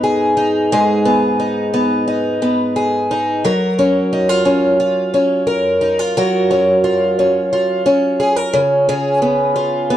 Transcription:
Already playing: G#2 B3 D#4
0.04 G#4
0.37 D#4
0.72 G#2 G#4
1.05 B3
1.40 D#4
1.74 B3
2.08 D#4
2.42 B3
2.76 G#4
3.11 D#4
3.45 F#3 A#4
3.79 C#4
4.13 D#4
4.29 F4
4.45 C#4
4.80 F4
5.14 C#4
5.47 A#4
5.81 D#4
5.99 F4
6.17 F#3 A#4
6.51 C#4
6.84 F4
7.19 C#4
7.53 F4
7.86 C#4
8.20 G#4
8.36 A#4
8.53 C#3
8.89 C#3 G#4
9.22 B3
9.56 F4
9.90 B3

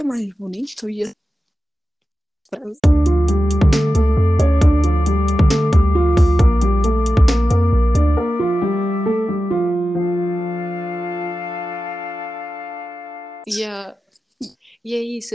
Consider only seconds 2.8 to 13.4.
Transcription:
2.84 D2 D3 D4 A4 D5 F5 D6, kick, closed hi-hat
3.06 F3 F4, closed hi-hat
3.28 G3 G4, closed hi-hat
3.51 closed hi-hat
3.61 D3, kick
3.73 A3 A4, snare, closed hi-hat
3.95 C#2 A3 A4, closed hi-hat
4.17 F2
4.39 D2 C#4 C#5, closed hi-hat
4.61 D2 D3 D4, kick, closed hi-hat
4.84 F3 F4, closed hi-hat
5.06 G3 G4, closed hi-hat
5.28 closed hi-hat
5.39 D3, kick
5.50 A3 A4, snare, closed hi-hat
5.73 D2 G3 G4, kick, closed hi-hat
5.95 F3 F4
6.17 D2, kick, open hi-hat
6.39 A#1 A#3 F4 A#4 D5, kick, closed hi-hat
6.61 G3 G4, closed hi-hat
6.84 A3 A4, closed hi-hat
7.06 closed hi-hat
7.17 A#1, kick
7.28 A#3 A#4, snare, closed hi-hat
7.50 F2 A#3 A#4, closed hi-hat
7.73 A#1
7.95 D2 D4 D5, closed hi-hat
8.17 A#3 A#4 E5
8.39 F3 F4
8.62 G3 G4
9.06 A3 A4
9.28 G3 G4
9.50 F3 F4
9.95 F3 D4 F4 A4 F5

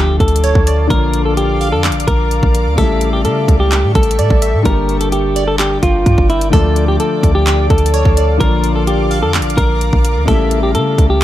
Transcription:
Already playing: D2 D3 F3 A3 F4 G4 A4 D5 F5 D6, impact
0.20 D2 A4, kick, closed hi-hat
0.28 closed hi-hat
0.36 closed hi-hat
0.44 C#5, closed hi-hat
0.55 D2, kick
0.67 D5, closed hi-hat
0.88 A#1 D3 F3 A#3 A#4, kick, closed hi-hat
0.93 F4
1.14 closed hi-hat
1.25 A4
1.37 G4, closed hi-hat
1.61 F5, open hi-hat
1.72 F2 A4
1.84 clap, closed hi-hat
1.90 A#1, closed hi-hat
2.00 closed hi-hat
2.08 A#1 A#4, kick, closed hi-hat
2.31 closed hi-hat
2.43 A#1, kick
2.55 closed hi-hat
2.66 D2
2.76 A1 C#3 G3 A3 A4 E5 G5 C#6, kick, closed hi-hat
2.81 E4
3.01 closed hi-hat
3.13 G4
3.25 C#3 A4, closed hi-hat
3.48 C#2, kick, closed hi-hat
3.60 G4
3.72 clap, closed hi-hat
3.84 A2
3.95 A1 A4, kick, closed hi-hat
4.03 closed hi-hat
4.11 closed hi-hat
4.19 A2 D5, closed hi-hat
4.30 A1, kick
4.42 E5, closed hi-hat
4.54 A2
4.63 G1 D3 G3 A#3 A#4 D5 G5 D6, kick, closed hi-hat
4.68 G4
4.89 closed hi-hat
5.01 A4, closed hi-hat
5.12 G4, closed hi-hat
5.36 D5, closed hi-hat
5.48 A4
5.59 G4, clap, closed hi-hat
5.83 G1 F4, kick, closed hi-hat
6.06 G2, kick, closed hi-hat
6.18 G1, kick
6.30 E4, closed hi-hat
6.41 closed hi-hat
6.50 D2 D3 F3 A3 A4 D5 F5, kick, closed hi-hat
6.56 F4
6.76 closed hi-hat
6.88 G4
7.00 A4, closed hi-hat
7.23 D2, kick, closed hi-hat
7.35 G4
7.47 clap, closed hi-hat
7.70 D2 A4, kick, closed hi-hat
7.78 closed hi-hat
7.86 closed hi-hat
7.94 C#5, closed hi-hat
8.05 D2, kick
8.17 D5, closed hi-hat
8.38 A#1 D3 F3 A#3 A#4 D6, kick, closed hi-hat
8.43 F4
8.64 closed hi-hat
8.76 A4
8.87 G4, closed hi-hat
9.11 F5, open hi-hat
9.23 F2 A4
9.34 clap, closed hi-hat
9.40 A#1, closed hi-hat
9.50 closed hi-hat
9.58 A#1 A#4, kick, closed hi-hat
9.81 closed hi-hat
9.93 A#1, kick
10.05 closed hi-hat
10.16 D2
10.25 A1 C#3 G3 A3 A4 E5 G5 C#6, kick, closed hi-hat
10.31 E4
10.51 closed hi-hat
10.63 G4
10.75 C#3 A4, closed hi-hat
10.98 C#2, kick, closed hi-hat
11.10 G4

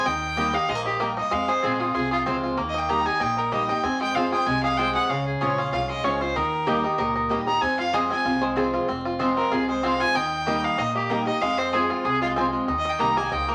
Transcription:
0.06 D#2 D#3 D#4 G5
0.37 G3 A#3 D#4 G4 D#5 G5
0.53 D#4 G4 F5
0.69 A#1 G#2 G#3 D#5
0.75 A#3
0.86 D#4 G4
1.00 G2 A#3 G4 A#4 D#5 G5
1.17 D#4 D#5
1.31 F2 G#3 F5
1.48 G#4 C5
1.63 A#1 F3 G#3 C4 F4 G#4 C5 G#5
1.80 C4 F4 G#4
1.95 C2 C3 F4 G#4
2.11 F4 G#4
2.26 C#2 F3 G#3 C4 F4 C5 G#5
2.43 F4
2.57 D#2 D#3 A#3
2.69 D#5
2.74 D#4
2.78 G5
2.89 G3 A#3 D#4 G4 D#5 G5 A#5
3.06 D#4 G4 G#5
3.20 A#1 A#2 D#4 G5
3.37 D#4 A#4
3.51 G3 A#3 D#4 G4 D#5 G5
3.68 D#4 G4 G5
3.83 F2 C4 G#5
4.01 G#3 G5
4.15 F3 G#3 C4 F4 C5 F5 G#5
4.32 C4 F4 G#4 G5
4.46 C2 C3 G#3 G#5
4.63 G#4 F5
4.77 F3 G#3 C4 F4 C5 G5 G#5
4.95 G#4 F#5
5.10 C#2 C#3 C#4 F5
5.26 G#4
5.41 A#1 F3 G#3 C#4 F4 G#4 C#5 G#5
5.57 C#4 F4 F5
5.72 C2 G#2 F4 F5
5.89 G#3 D#5
6.03 C#2 F3 G#3 C#4 F4 C#5 G#5
6.20 C#4 F4 C5
6.36 D#2 D#3 D#4 A#4
6.66 G3 A#3 D#4 G4 D#5 G5
6.83 D#4 G4
6.98 C#2 A#2 D#4 A#4
7.16 D#4
7.29 D#2 G3 A#3 D#4 G4 D#5 G5
7.46 D#4 G4 A#5
7.61 F2 C4 G#5
7.79 F4 F5
7.92 F3 G#3 C4 F4 G#4 C5 D#5 G#5
8.10 C4 F4 G#5
8.25 C2 C3 F4
8.42 G#3 C5
8.56 F3 G#3 C4 F4 G#4 C5 G#5
8.74 F4
8.88 F1 F2 C4
9.05 F4
9.19 F3 G#3 C4 F4 C5 G#5
9.37 C4 A#4
9.52 C2 C3 F4 G#4
9.69 G#3 C5
9.83 F3 G#3 C4 F4 C5 F5 G#5
10.00 F4 G#5
10.15 D#2 D#3 D#4 G5
10.46 G3 A#3 D#4 G4 D#5 G5
10.64 D#4 F5
10.78 A#1 A#2 D#4 D#5
10.95 A#3 G4
11.10 G3 A#3 D#4 G4 A#4 D#5 G5
11.26 D#4 G4 D#5
11.41 F2 G#3 F5
11.58 C4 C5
11.73 F3 G#3 C4 F4 G#4 C5 G#5
11.90 F4
12.05 C2 C3 G#4
12.21 G#3 F4
12.36 F3 G#3 C4 F4 C5 G#5
12.53 G#3
12.68 D#2 D#3 D#4
12.79 D#5
12.85 D#4
12.89 G5
12.99 C2 G3 A#3 D#4 G4 D#5 G5 A#5
13.17 A#3 D#4 G4 G#5
13.31 C#2 G#2 D#4 G5
13.48 A#3 A#4

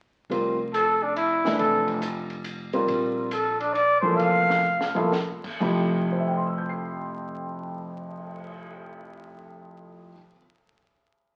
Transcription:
0.30 F1 G3 C4 F4 A#4, ride
0.74 A4, hi-hat pedal, ride
1.03 D4
1.16 E4, ride
1.45 E3 A3 D4 E4, snare
1.59 F1 A4, ride
1.88 kick, ride
2.02 hi-hat pedal, ride
2.30 ride
2.44 hi-hat pedal, ride
2.73 G3 C4 F4 A#4, ride
2.87 A#1, ride
3.31 A4, hi-hat pedal, ride
3.60 D4, ride
3.74 D5, ride
4.00 E3 F3 A#3 C5
4.05 A4
4.16 F1 F5, ride
4.50 snare
4.64 hi-hat pedal
4.81 snare
4.95 F3 A#3 E4 A4, floor tom
5.12 snare
5.44 muted upright bass stroke, kick, crash
5.60 F1 F2 F3 A3 E4 G4, kick, crash
5.94 cymbal swell
6.12 C5
6.20 E5
6.27 G5
6.37 C6
6.47 E6
6.58 G6
6.69 C7

